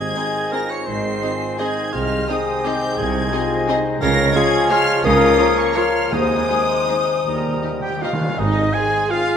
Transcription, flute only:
Already playing: D#5
0.87 D#5
1.59 D#5
1.94 D#5
2.29 D#5
2.98 D#5
4.01 F5
4.33 F5
4.68 F5
5.03 F5
5.74 F5
6.12 G#5
7.25 A#5
7.81 G5
8.02 F5
8.38 D#5
8.74 G#5
9.11 F5

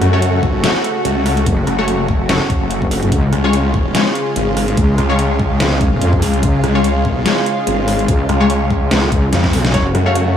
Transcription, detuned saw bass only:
0.01 F#2
1.05 C#2
1.67 F#1
2.61 F#1
3.33 C#2
4.36 G#1
4.98 C#2
6.22 C#2
6.64 C#2
7.07 C2
7.67 G#1
8.29 C#2
9.33 F2
9.95 F#2

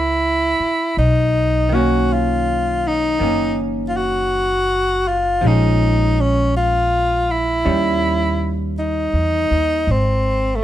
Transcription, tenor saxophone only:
Already playing: E4
0.98 D#4
1.74 F#4
2.13 F4
2.88 D#4
3.89 F4
3.97 F#4
5.08 F4
5.47 D#4
6.21 C#4
6.57 F4
7.31 E4
8.79 D#4
9.91 C4
10.55 A3

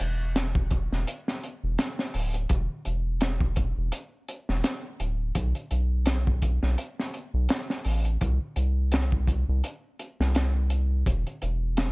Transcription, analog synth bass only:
0.00 E1
0.92 E1
1.64 E1
2.15 D1
2.50 E1
2.87 E1
3.78 E1
4.49 E1
5.00 D1
5.36 B1
5.72 B1
6.63 B1
7.34 B1
7.86 A1
8.22 C2
8.57 C2
9.49 C2
10.20 C2
11.06 E1
11.43 E1

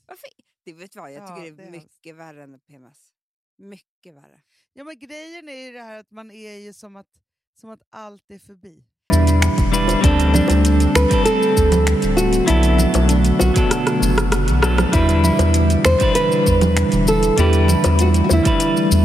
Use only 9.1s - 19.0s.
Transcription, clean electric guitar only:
Already playing: G3 D4 E4 B4
9.72 G3 D4 E4 B4
10.01 G3 C4 D4 A4
11.09 G3 C4 D4
11.13 A4
12.46 F#3 B3 D4
12.50 A4
13.54 F#3 B3 D4 A4
14.62 F#3 B3 D4 A4
14.92 G3 D4 E4 B4
15.99 G3 D4 E4 B4
17.37 G3 D4 E4 B4
18.43 G3 D4 E4
18.47 B4

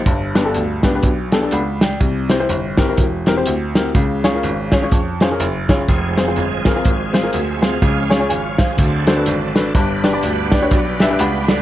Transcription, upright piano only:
0.07 G2
0.35 B3 D4 G4 B4
0.45 B3 D4 G4 A4
0.83 B3 D4 G4 B4
0.95 B3 D4 G4 B4
1.32 B3 D4 G4 A4
1.42 B3 D4 G4 A4
1.53 F#5 B5
1.82 D5 G5
2.02 C3
2.30 C4 E4 G4 C5
2.40 C4 E4 G4 C5
2.78 C4 E4 G4 A#4
2.88 C4 E4 G4 A#4
3.27 C4 E4 G4 A#4
3.37 C4 E4 G4 C5
3.76 C4 E4 G4 A#4
3.96 C#3
4.24 C#4 F4 G#4 C#5
4.34 C#4 F4 G#4 A#4
4.72 C#4 F4 G#4 C#5
4.82 C#4 F4 G#4 C#5
5.21 C#4 F4 G#4 C5
5.31 C#4 F4 G#4 A#4
5.69 C#4 F4 G#4 C#5
6.17 C4 F4 G#4 C5
6.27 C4 F4 G#4 C5
6.65 C4 F4 G#4 A#4
6.75 C4 F4 G#4 A#4
7.13 C4 F4 G#4 C5
7.23 C4 F4 G#4 A#4
7.62 C4 F4 G#4 C5
7.82 C#3
8.10 C#4 F4 G#4 C#5
8.19 C#4 F4 G#4 C#5
8.29 C#5 G#5
8.59 C5 F5
8.77 D3
9.06 D4 F#4 A4 C5
9.16 D4 F#4 A4 B4
9.55 D4 F#4 A4 B4
9.75 G2
10.04 D4 G4 B4 D5
10.13 D4 G4 B4 D5
10.51 D4 G4 B4 D5
10.62 D4 G4 B4 C#5
11.00 D4 G4 B4 E5
11.10 D4 G4 B4 E5
11.20 F#5 B5
11.48 A4 D5

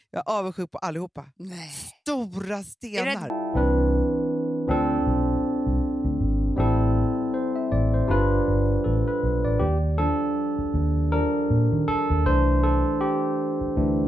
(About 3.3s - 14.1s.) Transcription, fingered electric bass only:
3.55 C2
4.69 D2
5.07 B1
5.67 C2
6.04 D2
6.20 G#1
6.58 A1
7.72 A1
8.10 G1
8.48 G1
8.86 A1
9.23 B1
9.45 A1
9.61 D#2
10.59 muted fingered electric bass stroke
10.74 D#2
11.50 A#2
11.72 D#3
11.88 muted fingered electric bass stroke
12.10 D#2
12.26 C2
13.61 muted fingered electric bass stroke
13.77 D2

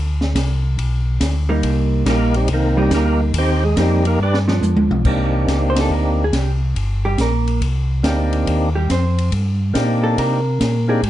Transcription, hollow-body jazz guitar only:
1.49 G3 A#3 D#4
2.06 G3 A#3 D#4
2.77 G3 A#3 D#4
3.77 G3 A#3 D#4
4.48 F3 B3 D4
5.70 C5
5.81 A4
5.92 A#4
6.24 G#4
6.34 G4
7.05 G3 G4
7.20 A#3 A#4
8.75 G3 G4
8.91 C4 C5
10.03 A4
10.19 A#4
10.89 G#4
11.04 G4

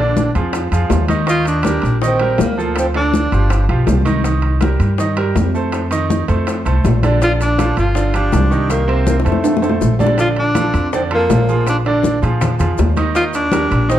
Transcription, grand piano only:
Already playing: D3 D4
0.00 D5
0.35 F3 F4 G#4
0.73 F3 F4 G#4
1.09 D#3 D#4 D#5
1.27 D#3 D#4 D#5
1.65 G3 G4 A#4
2.02 D#3 D#4 D#5
2.20 G3 G4 A#4
2.58 F3 F4 A4
2.95 D3 D4 D5
3.33 F3 F4 G4
3.69 F3 F4 G4
4.05 D#3 D#4 D#5
4.25 D#3 D#4 D#5
4.61 G3 G4 A#4
4.99 D#3 D#4 D#5
5.17 G3 G4 A#4
5.54 A3 A4 C5
5.91 D#3 D#4 D#5
6.28 A3 A4 C5
6.65 A3 A4 C5
7.03 D3 D4 D5
7.22 D3 D4 D5
7.58 F3 F4 A4
7.95 D3 D4 D5
8.14 F3 F4 G4
8.51 D#3 D#4 G4
8.88 C3 C4 C5
9.25 A3 A4 C5
9.62 A3 A4 C5
10.00 D3 D4 D5
10.18 D3 D4 D5
10.55 F3 F4 A4
10.93 D3 D4 D5
11.11 F3 F4 A4
11.49 F3 F4 G#4
11.86 D3 D4 D5
12.22 F3 F4 G#4
12.59 F3 F4 G#4
12.97 D#3 D#4 D#5
13.15 D#3 D#4 D#5
13.52 G3 G4 A#4
13.89 D#3 D#4 D#5

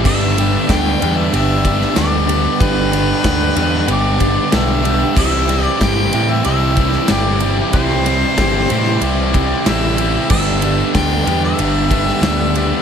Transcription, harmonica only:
0.07 E5
0.71 G5
1.17 E5
1.36 E5
1.98 D5
2.60 B4
3.92 D5
4.54 E5
5.18 E5
5.63 D5
5.82 G5
6.31 E5
6.45 E5
7.10 D5
7.74 C5
9.03 D5
9.66 E5
10.30 E5
10.96 G5
11.45 E5

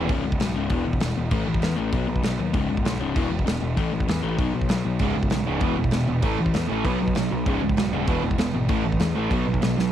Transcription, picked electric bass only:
0.09 C#1
0.25 C#1
0.41 B1
0.56 C#1
0.70 E1
0.87 E1
1.02 E1
1.17 E1
1.31 A1
1.48 A1
1.62 E2
1.78 A1
1.93 B1
2.09 B1
2.24 B1
2.39 D#2
2.54 C#1
2.70 C#1
2.85 B1
3.00 C#1
3.16 E1
3.31 E1
3.47 E1
3.62 E1
3.77 A1
3.93 A1
4.07 E2
4.23 A1
4.39 B1
4.54 B1
4.70 B1
4.85 B1
5.00 C#1
5.15 C#1
5.31 B1
5.47 C#1
5.61 E1
5.78 E1
5.93 E1
6.08 E1
6.23 A1
6.38 A1
6.55 E2
6.70 A1
6.84 B1
7.01 B1
7.16 B1
7.32 B1
7.46 C#1
7.62 C#1
7.77 B1
7.92 D#1
8.07 E1
8.23 E1
8.38 E1
8.54 G#1
8.69 A1
8.85 A1
9.01 E2
9.17 A1
9.31 B1
9.48 B1
9.63 B1
9.78 B1

